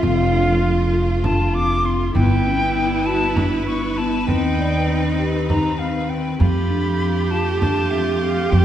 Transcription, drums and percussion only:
0.03 frame drum medium
1.24 frame drum medium
1.54 frame drum soft
2.15 frame drum medium
3.36 frame drum medium
3.67 frame drum soft
4.28 frame drum medium
5.50 frame drum medium
6.40 frame drum medium
7.62 frame drum medium
8.52 frame drum soft

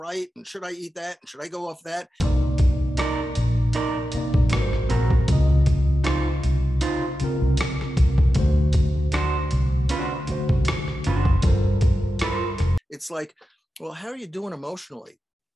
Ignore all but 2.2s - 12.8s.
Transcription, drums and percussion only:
2.20 kick loud
2.20 closed hi-hat medium
2.58 kick medium
2.58 closed hi-hat medium
2.97 cross-stick medium
2.97 closed hi-hat medium
3.35 closed hi-hat medium
3.73 closed hi-hat medium
4.12 closed hi-hat medium
4.34 kick medium
4.50 cross-stick loud
4.50 closed hi-hat medium
4.73 cross-stick soft
4.90 closed hi-hat medium
5.10 kick medium
5.28 kick loud
5.28 closed hi-hat medium
5.66 kick medium
5.66 closed hi-hat medium
6.04 cross-stick medium
6.04 closed hi-hat medium
6.43 closed hi-hat medium
6.81 closed hi-hat medium
7.20 closed hi-hat medium
7.57 cross-stick loud
7.57 closed hi-hat medium
7.81 cross-stick soft
7.97 kick medium
7.97 closed hi-hat medium
8.18 kick medium
8.34 kick loud
8.34 closed hi-hat medium
8.73 kick medium
8.73 closed hi-hat medium
9.12 cross-stick medium
9.12 closed hi-hat medium
9.51 closed hi-hat medium
9.89 closed hi-hat medium
10.27 closed hi-hat soft
10.49 kick medium
10.65 cross-stick loud
10.65 closed hi-hat medium
10.88 cross-stick soft
11.04 closed hi-hat medium
11.25 kick medium
11.42 kick loud
11.42 closed hi-hat medium
11.81 kick medium
11.81 closed hi-hat medium
12.19 cross-stick medium
12.19 closed hi-hat medium
12.58 cross-stick soft
12.58 closed hi-hat medium

